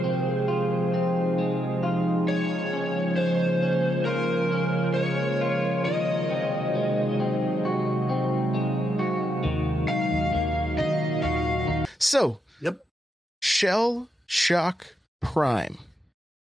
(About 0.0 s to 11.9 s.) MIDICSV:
0, 0, Header, 1, 5, 480
1, 0, Start_track
1, 0, Tempo, 895522
1, 1222, Time_signature, 4, 2, 24, 8
1, 6353, End_track
2, 0, Start_track
2, 0, Title_t, "Electric slide guitar"
2, 0, Program_c, 0, 29
2, 1223, Note_on_c, 0, 73, 76
2, 1692, Note_off_c, 0, 73, 0
2, 1695, Note_on_c, 0, 72, 64
2, 2157, Note_off_c, 0, 72, 0
2, 2171, Note_on_c, 0, 70, 72
2, 2647, Note_on_c, 0, 73, 84
2, 2671, Note_off_c, 0, 70, 0
2, 3132, Note_off_c, 0, 73, 0
2, 3134, Note_on_c, 0, 75, 82
2, 3837, Note_off_c, 0, 75, 0
2, 5297, Note_on_c, 0, 77, 105
2, 5780, Note_on_c, 0, 75, 83
2, 5794, Note_off_c, 0, 77, 0
2, 6015, Note_on_c, 0, 77, 90
2, 6029, Note_off_c, 0, 75, 0
2, 6353, Note_off_c, 0, 77, 0
2, 6353, End_track
3, 0, Start_track
3, 0, Title_t, "Clean electric guitar"
3, 0, Program_c, 1, 27
3, 0, Note_on_c, 1, 53, 77
3, 0, Note_on_c, 1, 56, 54
3, 20, Note_on_c, 1, 60, 61
3, 258, Note_on_c, 1, 65, 57
3, 496, Note_off_c, 1, 60, 0
3, 503, Note_on_c, 1, 60, 51
3, 740, Note_off_c, 1, 56, 0
3, 742, Note_on_c, 1, 56, 53
3, 979, Note_off_c, 1, 65, 0
3, 982, Note_on_c, 1, 65, 60
3, 1220, Note_off_c, 1, 56, 0
3, 1221, Note_off_c, 1, 53, 0
3, 1222, Note_on_c, 1, 56, 66
3, 1270, Note_off_c, 1, 60, 0
3, 1462, Note_on_c, 1, 61, 54
3, 1700, Note_off_c, 1, 56, 0
3, 1702, Note_on_c, 1, 56, 53
3, 1937, Note_off_c, 1, 61, 0
3, 1943, Note_on_c, 1, 61, 54
3, 2176, Note_off_c, 1, 65, 0
3, 2178, Note_on_c, 1, 65, 57
3, 2417, Note_off_c, 1, 61, 0
3, 2423, Note_on_c, 1, 61, 51
3, 2658, Note_off_c, 1, 56, 0
3, 2660, Note_on_c, 1, 56, 57
3, 2895, Note_off_c, 1, 65, 0
3, 2901, Note_on_c, 1, 65, 67
3, 3142, Note_on_c, 1, 51, 77
3, 3190, Note_off_c, 1, 65, 0
3, 3191, Note_off_c, 1, 61, 0
3, 3379, Note_on_c, 1, 60, 53
3, 3617, Note_off_c, 1, 56, 0
3, 3619, Note_on_c, 1, 56, 52
3, 3852, Note_off_c, 1, 60, 0
3, 3859, Note_on_c, 1, 60, 54
3, 4101, Note_on_c, 1, 66, 56
3, 4332, Note_off_c, 1, 60, 0
3, 4339, Note_on_c, 1, 60, 52
3, 4573, Note_off_c, 1, 56, 0
3, 4579, Note_on_c, 1, 56, 55
3, 4817, Note_off_c, 1, 66, 0
3, 4820, Note_on_c, 1, 66, 63
3, 5050, Note_off_c, 1, 51, 0
3, 5056, Note_on_c, 1, 51, 71
3, 5108, Note_off_c, 1, 60, 0
3, 5109, Note_off_c, 1, 56, 0
3, 5299, Note_on_c, 1, 63, 51
3, 5534, Note_on_c, 1, 58, 53
3, 5769, Note_off_c, 1, 63, 0
3, 5775, Note_on_c, 1, 63, 55
3, 6017, Note_off_c, 1, 66, 0
3, 6019, Note_on_c, 1, 66, 55
3, 6251, Note_off_c, 1, 63, 0
3, 6257, Note_on_c, 1, 63, 54
3, 6353, Note_off_c, 1, 51, 0
3, 6353, Note_off_c, 1, 58, 0
3, 6353, Note_off_c, 1, 63, 0
3, 6353, Note_off_c, 1, 66, 0
3, 6353, End_track
4, 0, Start_track
4, 0, Title_t, "Ambient pad"
4, 0, Program_c, 2, 92
4, 0, Note_on_c, 2, 48, 79
4, 0, Note_on_c, 2, 53, 70
4, 0, Note_on_c, 2, 56, 65
4, 0, Note_on_c, 2, 68, 83
4, 0, Note_on_c, 2, 77, 70
4, 246, Note_off_c, 2, 77, 0
4, 256, Note_on_c, 2, 63, 76
4, 1201, Note_off_c, 2, 48, 0
4, 1201, Note_off_c, 2, 68, 0
4, 1210, Note_off_c, 2, 63, 0
4, 1222, Note_on_c, 2, 58, 67
4, 1223, Note_on_c, 2, 49, 75
4, 1225, Note_on_c, 2, 65, 89
4, 3119, Note_off_c, 2, 53, 0
4, 3123, Note_off_c, 2, 49, 0
4, 3123, Note_off_c, 2, 58, 0
4, 3124, Note_off_c, 2, 65, 0
4, 3135, Note_on_c, 2, 63, 69
4, 3136, Note_on_c, 2, 66, 86
4, 3138, Note_on_c, 2, 48, 82
4, 3139, Note_on_c, 2, 54, 67
4, 4090, Note_off_c, 2, 66, 0
4, 4092, Note_on_c, 2, 77, 71
4, 5039, Note_off_c, 2, 56, 0
4, 5041, Note_off_c, 2, 48, 0
4, 5047, Note_off_c, 2, 77, 0
4, 5061, Note_on_c, 2, 51, 67
4, 5062, Note_on_c, 2, 46, 76
4, 5063, Note_on_c, 2, 66, 84
4, 6353, Note_off_c, 2, 46, 0
4, 6353, Note_off_c, 2, 51, 0
4, 6353, Note_off_c, 2, 54, 0
4, 6353, Note_off_c, 2, 63, 0
4, 6353, Note_off_c, 2, 66, 0
4, 6353, End_track
5, 0, Start_track
5, 0, Title_t, "Fingered electric bass"
5, 0, Program_c, 3, 33
5, 5064, Note_on_c, 3, 39, 101
5, 5274, Note_off_c, 3, 39, 0
5, 5423, Note_on_c, 3, 39, 80
5, 5528, Note_off_c, 3, 39, 0
5, 5545, Note_on_c, 3, 39, 96
5, 5785, Note_on_c, 3, 51, 73
5, 5793, Note_off_c, 3, 39, 0
5, 5995, Note_off_c, 3, 51, 0
5, 6022, Note_on_c, 3, 39, 72
5, 6233, Note_off_c, 3, 39, 0
5, 6262, Note_on_c, 3, 39, 83
5, 6353, Note_off_c, 3, 39, 0
5, 6353, End_track
0, 0, End_of_file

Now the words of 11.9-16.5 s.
So, Yep. Shell Shock Prime.